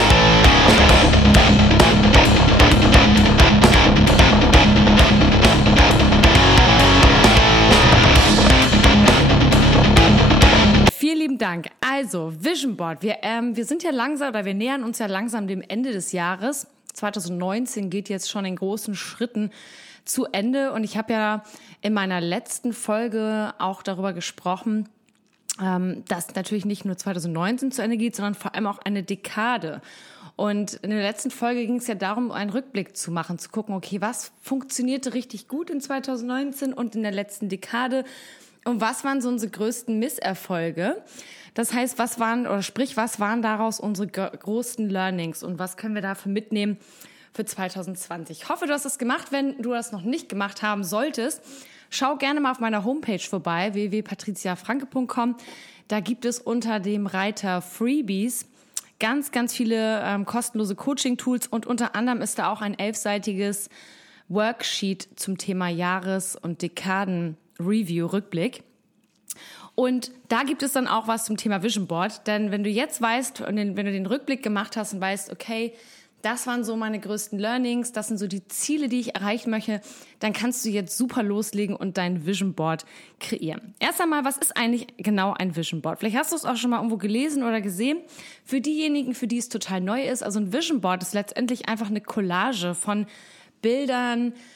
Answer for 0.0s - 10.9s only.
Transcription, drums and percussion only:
0.10 kick loud
0.44 kick loud
0.44 crash medium
0.68 snare medium
0.78 floor tom loud
0.89 kick loud
0.89 splash medium
0.89 crash medium
1.34 kick loud
1.34 crash medium
1.79 kick loud
1.79 snare loud
1.79 crash medium
2.15 kick loud
2.25 crash medium
2.60 kick loud
2.72 kick loud
2.72 crash medium
2.94 kick loud
3.17 crash medium
3.40 kick loud
3.63 snare loud
3.63 crash medium
3.74 kick loud
4.07 crash medium
4.19 kick loud
4.54 kick loud
4.54 crash medium
4.99 kick loud
4.99 crash medium
5.45 kick loud
5.45 snare loud
5.45 crash medium
5.79 kick medium
5.91 crash medium
6.24 kick loud
6.35 kick loud
6.35 crash medium
6.58 kick loud
6.79 crash medium
7.03 kick loud
7.24 snare loud
7.24 crash medium
7.37 kick loud
7.71 snare medium
7.82 mid tom medium
7.92 mid tom loud
8.04 floor tom medium
8.15 kick loud
8.15 crash loud
8.15 crash medium
8.50 kick loud
8.62 crash medium
8.84 kick loud
9.08 snare loud
9.08 crash medium
9.52 crash medium
9.97 kick loud
9.97 crash medium
10.42 kick loud
10.42 crash medium

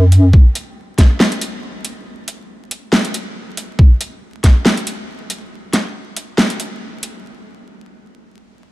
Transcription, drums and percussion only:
0.12 closed hi-hat medium
0.33 kick loud
0.55 closed hi-hat medium
0.98 kick medium
0.98 snare medium
0.98 closed hi-hat medium
1.20 snare loud
1.32 closed hi-hat soft
1.41 closed hi-hat medium
1.85 closed hi-hat medium
2.28 closed hi-hat medium
2.71 closed hi-hat medium
2.92 snare loud
3.05 closed hi-hat soft
3.14 closed hi-hat medium
3.57 closed hi-hat medium
3.79 kick loud
4.01 closed hi-hat medium
4.44 kick medium
4.44 snare medium
4.44 closed hi-hat medium
4.65 snare loud
4.77 closed hi-hat soft
4.87 closed hi-hat medium
5.30 closed hi-hat medium
5.73 snare medium
5.73 closed hi-hat medium
6.16 closed hi-hat medium
6.38 snare loud
6.50 closed hi-hat soft
6.60 closed hi-hat medium
7.03 closed hi-hat medium

